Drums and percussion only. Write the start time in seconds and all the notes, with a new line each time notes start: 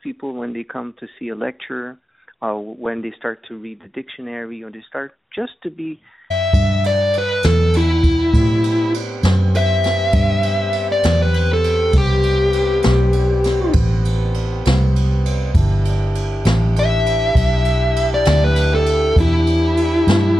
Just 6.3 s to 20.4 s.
6.53 kick, ride
6.84 ride
7.13 ride
7.43 snare, ride
7.73 ride
8.04 kick, ride
8.34 kick, ride
8.64 ride
8.94 ride
9.23 snare, ride
9.55 ride
9.84 snare, ride
10.13 kick, ride
10.43 ride
10.73 ride
11.03 snare, ride
11.34 ride
11.64 ride
11.93 kick, ride
12.23 ride
12.53 ride
12.83 snare, ride
13.13 ride
13.44 snare, ride
13.73 kick, ride
14.05 ride
14.34 ride
14.65 snare, ride
14.96 ride
15.26 ride
15.54 kick, ride
15.85 ride
16.15 ride
16.45 snare, ride
16.76 ride
17.06 ride
17.35 kick, ride
17.65 ride
17.96 ride
18.25 snare, ride
18.56 ride
18.86 ride
19.16 kick, ride
19.47 ride
19.77 ride
20.08 snare, ride